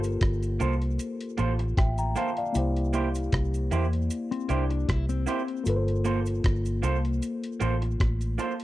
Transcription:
0.00 0.17 G1 medium
0.00 2.50 A#3 medium
0.00 2.51 F4 medium
0.00 2.56 G4 soft
0.00 2.52 A4 medium
0.00 2.57 A#4 medium
0.00 2.53 C5 medium
0.00 cabasa medium
0.04 closed hi-hat soft
0.21 0.58 G1 medium
0.21 kick loud
0.21 cross-stick medium
0.21 closed hi-hat medium
0.43 closed hi-hat soft
0.43 cabasa soft
0.60 0.97 C2 medium
0.60 0.73 A#3 medium
0.60 0.74 F4 medium
0.60 0.74 A4 medium
0.60 0.74 C5 medium
0.60 closed hi-hat medium
0.60 cabasa medium
0.82 closed hi-hat soft
0.99 closed hi-hat medium
0.99 cabasa medium
1.21 closed hi-hat medium
1.37 1.75 A1 medium
1.37 1.51 A#3 medium
1.37 1.51 F4 medium
1.37 1.52 A4 medium
1.37 1.52 C5 medium
1.37 closed hi-hat medium
1.37 cabasa soft
1.59 muted clean electric guitar stroke soft
1.59 closed hi-hat medium
1.77 2.14 A1 medium
1.77 1.98 E5 medium
1.77 1.97 G5 medium
1.77 kick loud
1.77 cross-stick loud
1.77 closed hi-hat medium
1.98 2.16 G5 soft
1.98 2.15 A#5 medium
1.98 closed hi-hat soft
1.98 cabasa soft
2.16 2.29 A#3 medium
2.16 2.29 F4 medium
2.16 2.30 A4 medium
2.16 2.30 C5 medium
2.16 2.37 F5 medium
2.16 2.37 A5 medium
2.16 closed hi-hat medium
2.16 cabasa medium
2.37 2.75 D5 medium
2.37 2.75 F5 medium
2.37 closed hi-hat medium
2.52 3.29 C2 loud
2.52 5.61 A#3 medium
2.52 5.62 E4 medium
2.52 closed hi-hat medium
2.52 cabasa medium
2.56 5.63 G4 medium
2.56 5.64 C5 medium
2.76 closed hi-hat soft
2.93 3.07 A#3 medium
2.93 3.07 E4 medium
2.93 3.07 G4 medium
2.93 3.08 C5 medium
2.93 closed hi-hat medium
2.93 cabasa soft
3.15 closed hi-hat soft
3.15 cabasa medium
3.32 3.69 C2 medium
3.32 kick loud
3.32 cross-stick loud
3.32 closed hi-hat medium
3.54 closed hi-hat soft
3.54 cabasa soft
3.71 4.08 E2 medium
3.71 3.85 A#3 medium
3.71 3.85 E4 medium
3.71 3.85 G4 medium
3.71 3.86 C5 loud
3.71 closed hi-hat medium
3.71 cabasa medium
3.93 closed hi-hat soft
4.10 closed hi-hat medium
4.10 cabasa medium
4.31 4.49 C4 medium
4.31 closed hi-hat medium
4.49 4.86 C2 medium
4.49 4.62 A#3 medium
4.49 4.88 D4 medium
4.49 4.63 E4 medium
4.49 4.63 G4 medium
4.49 4.63 C5 medium
4.49 closed hi-hat medium
4.49 cabasa soft
4.70 muted clean electric guitar stroke soft
4.70 closed hi-hat soft
4.88 5.25 C2 medium
4.88 5.09 E4 medium
4.88 kick loud
4.88 cross-stick loud
4.88 closed hi-hat medium
5.09 5.63 C4 medium
5.09 closed hi-hat soft
5.09 cabasa soft
5.27 5.40 A#3 medium
5.27 5.41 E4 medium
5.27 5.41 G4 medium
5.27 5.41 C5 medium
5.27 closed hi-hat medium
5.27 cabasa medium
5.48 closed hi-hat soft
5.64 6.40 G1 loud
5.64 8.63 A#3 medium
5.64 8.63 F4 medium
5.64 closed hi-hat medium
5.64 cabasa medium
5.68 8.63 A4 medium
5.68 5.75 B4 medium
5.76 8.63 C5 medium
5.88 closed hi-hat soft
6.05 6.18 A#3 medium
6.05 6.18 F4 medium
6.05 6.19 A4 medium
6.05 6.19 C5 medium
6.05 closed hi-hat medium
6.05 cabasa soft
6.26 closed hi-hat soft
6.26 cabasa medium
6.44 6.81 G1 medium
6.44 kick loud
6.44 cross-stick loud
6.44 closed hi-hat medium
6.65 closed hi-hat soft
6.65 cabasa soft
6.82 7.20 C2 medium
6.82 6.96 A#3 medium
6.82 6.96 F4 medium
6.82 6.97 A4 medium
6.82 6.97 C5 medium
6.82 closed hi-hat medium
6.82 cabasa medium
7.05 closed hi-hat soft
7.22 closed hi-hat medium
7.22 cabasa medium
7.44 closed hi-hat medium
7.60 7.98 A1 medium
7.60 7.74 A#3 medium
7.60 7.74 F4 medium
7.60 7.74 A4 medium
7.60 7.75 C5 loud
7.60 closed hi-hat medium
7.60 cabasa soft
7.82 muted clean electric guitar stroke soft
7.82 closed hi-hat medium
8.00 8.37 A1 medium
8.00 kick loud
8.00 cross-stick loud
8.00 closed hi-hat medium
8.21 closed hi-hat soft
8.21 cabasa soft
8.38 8.52 A#3 medium
8.38 8.52 F4 medium
8.38 8.52 A4 medium
8.38 8.53 C5 medium
8.38 closed hi-hat medium
8.38 cabasa medium
8.60 closed hi-hat medium

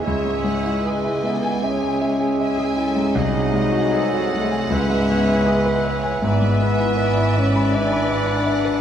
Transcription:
0.03 3.16 C#2 medium
0.03 3.17 C#2 medium
0.03 1.33 G#3 medium
0.03 1.22 G#3 medium
0.03 1.34 G#4 medium
0.03 0.81 C#5 medium
0.03 0.42 E5 medium
0.03 1.33 E5 medium
0.03 0.84 E5 medium
0.03 1.37 G#5 medium
0.07 3.14 C#2 medium
0.25 0.56 G#2 soft
0.43 0.76 G#3 soft
0.43 0.83 F#5 medium
0.63 0.96 E4 medium
0.83 1.17 G#4 medium
0.83 1.23 B4 medium
0.83 1.64 D#5 medium
0.83 2.40 G#5 medium
1.05 1.37 E4 medium
1.24 1.64 B3 medium
1.24 1.64 A4 medium
1.24 1.57 E5 medium
1.44 1.76 G#5 medium
1.63 3.17 G#3 medium
1.63 3.16 C#4 medium
1.63 3.12 G#4 medium
1.63 2.39 G#4 medium
1.63 2.41 C#5 medium
1.63 1.95 E5 medium
1.63 3.12 E5 medium
1.63 3.14 G#5 medium
1.82 2.14 G#5 medium
2.01 2.32 E5 medium
2.21 2.52 G#5 medium
2.40 2.78 G#4 medium
2.40 2.71 E5 medium
2.40 3.15 E5 medium
2.40 3.15 G#5 medium
2.58 2.89 G#4 medium
2.76 3.08 E4 medium
2.76 3.16 A4 medium
2.96 3.16 G#2 medium
3.15 4.68 C2 medium
3.15 4.72 C2 medium
3.15 4.74 F#3 medium
3.15 4.33 D#4 loud
3.15 3.94 G#4 medium
3.15 3.53 G#4 medium
3.15 4.74 D#5 medium
3.15 3.93 D#5 medium
3.15 6.24 F#5 medium
3.15 4.69 G#5 medium
3.34 3.65 C3 medium
3.53 3.85 G#3 medium
3.53 4.70 G#4 medium
3.71 4.04 F#4 medium
3.92 4.24 G#4 medium
3.92 4.74 A4 medium
3.92 4.32 C5 medium
4.13 4.45 F#4 medium
4.33 4.72 A3 medium
4.33 4.71 C5 medium
4.33 4.64 F#5 medium
4.51 4.71 G#5 medium
4.70 6.19 C#2 medium
4.70 6.21 C#2 medium
4.70 6.23 E3 medium
4.70 6.07 G#3 medium
4.70 5.11 B4 medium
4.70 6.23 B4 medium
4.70 5.48 E5 medium
4.70 6.24 E5 medium
4.70 6.21 G#5 medium
4.90 5.21 G#2 medium
5.09 5.40 B3 medium
5.09 5.48 C#5 medium
5.29 5.60 E4 medium
5.47 5.78 G#4 medium
5.47 6.23 B4 medium
5.47 5.86 D#5 medium
5.66 5.97 B4 medium
5.85 6.23 C#5 medium
5.85 6.16 E5 medium
6.04 6.23 G#5 medium
6.22 8.80 G#1 medium
6.22 8.80 G#2 medium
6.22 7.71 E3 medium
6.22 7.35 B3 loud
6.22 7.72 B4 medium
6.22 6.98 B4 medium
6.22 6.60 D5 medium
6.22 7.72 E5 medium
6.22 7.75 E5 medium
6.22 7.72 G#5 medium
6.42 6.72 G#3 medium
6.61 6.91 B3 medium
6.61 7.74 E5 medium
6.80 7.10 E4 medium
6.97 7.29 B4 medium
6.97 8.80 D5 medium
7.17 7.48 E4 medium
7.37 7.75 C#4 medium
7.37 7.67 E5 medium
7.56 7.86 B5 medium
7.74 8.80 E3 medium
7.74 8.80 D4 loud
7.74 8.80 B4 medium
7.74 8.47 B4 medium
7.74 8.04 E5 medium
7.74 8.80 E5 medium
7.74 8.11 G#5 medium
7.74 8.80 G#5 medium
7.92 8.22 B5 medium
8.11 8.40 E5 medium
8.11 8.80 F#5 medium
8.27 8.57 B5 medium
8.46 8.80 B4 medium
8.46 8.77 E5 medium
8.65 8.80 B4 medium

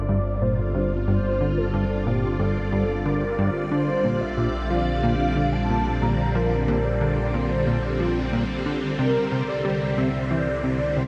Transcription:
0.00 3.68 G1 medium
0.00 11.08 D3 medium
0.00 11.08 G3 medium
0.00 11.08 C4 medium
0.00 0.55 D4 medium
0.00 8.99 F4 medium
0.00 0.53 G4 medium
0.00 0.36 C5 medium
0.00 0.43 D5 medium
0.00 10.69 D5 medium
0.09 0.20 G2 loud
0.42 0.60 A#2 medium
0.42 0.91 C5 loud
0.75 0.93 G2 medium
1.07 1.19 G2 medium
1.07 1.58 C5 loud
1.41 1.59 D3 medium
1.57 2.08 A4 medium
1.74 1.85 G2 loud
2.06 2.25 A#2 medium
2.06 2.41 G4 medium
2.39 2.58 G2 medium
2.39 3.06 A4 loud
2.73 2.84 G2 medium
3.05 3.24 D3 medium
3.05 3.55 A#4 loud
3.38 3.50 G2 loud
3.71 8.96 A#1 medium
3.71 3.90 D3 medium
3.71 4.22 C5 loud
4.04 4.23 A#2 medium
4.20 4.71 E5 loud
4.37 4.48 A#2 medium
4.70 4.89 F3 medium
4.70 5.02 F5 loud
5.03 5.14 A#2 loud
5.03 5.54 F5 loud
5.36 5.55 D3 medium
5.52 6.03 A5 loud
5.69 5.88 A#2 medium
6.02 6.13 A#2 medium
6.02 6.36 A#5 loud
6.35 6.54 F3 medium
6.35 6.86 A#4 loud
6.68 6.79 A#2 medium
6.85 7.35 D5 loud
7.01 7.20 D3 medium
7.34 7.53 A#2 medium
7.34 8.33 C5 loud
7.67 7.78 A#2 medium
8.00 8.18 F3 medium
8.33 8.44 A#2 loud
8.66 8.84 D3 medium
8.99 11.08 C2 medium
8.99 11.08 A2 loud
8.99 9.17 C3 medium
8.99 9.50 A#4 medium
9.32 9.43 C3 medium
9.48 9.99 D5 medium
9.65 9.83 G3 medium
9.98 10.09 C3 loud
9.98 10.32 E5 medium
10.31 10.49 E3 medium
10.31 10.98 D5 loud
10.51 11.08 E4 loud
10.64 10.82 C3 medium
10.97 11.08 C3 medium
10.97 11.08 C5 loud

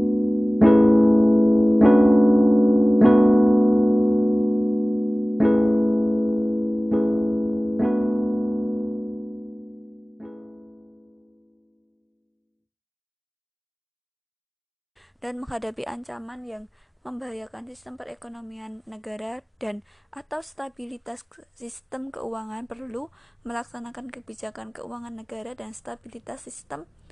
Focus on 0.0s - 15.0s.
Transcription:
0.00 0.59 A3 medium
0.00 0.59 B3 medium
0.00 0.60 D4 medium
0.00 0.61 F#4 medium
0.00 0.61 B4 medium
0.61 1.80 A3 medium
0.61 1.80 C#4 medium
0.61 1.81 E4 medium
0.65 1.82 G#4 medium
0.65 1.82 B4 medium
1.81 3.00 A3 medium
1.81 3.00 C#4 medium
1.81 3.01 D4 medium
1.81 3.01 F#4 medium
1.86 3.02 B4 medium
3.01 5.38 A3 medium
3.01 5.38 B3 medium
3.01 5.39 D4 medium
3.01 5.40 F#4 medium
3.06 5.40 B4 medium
5.40 6.88 A3 medium
5.40 6.89 C#4 medium
5.40 6.89 E4 medium
5.40 6.90 G#4 medium
5.45 6.91 B4 medium
6.91 7.78 A3 medium
6.91 7.82 C#4 medium
6.91 7.82 E4 medium
6.91 7.83 G#4 medium
6.91 7.83 B4 medium
7.80 10.17 A3 medium
7.80 10.18 B3 medium
7.80 10.18 D4 medium
7.80 10.19 F#4 medium
7.85 10.19 B4 medium
10.20 12.57 A3 medium
10.20 12.58 C#4 medium
10.20 12.58 E4 medium
10.20 12.59 G#4 medium
10.25 12.60 B4 medium

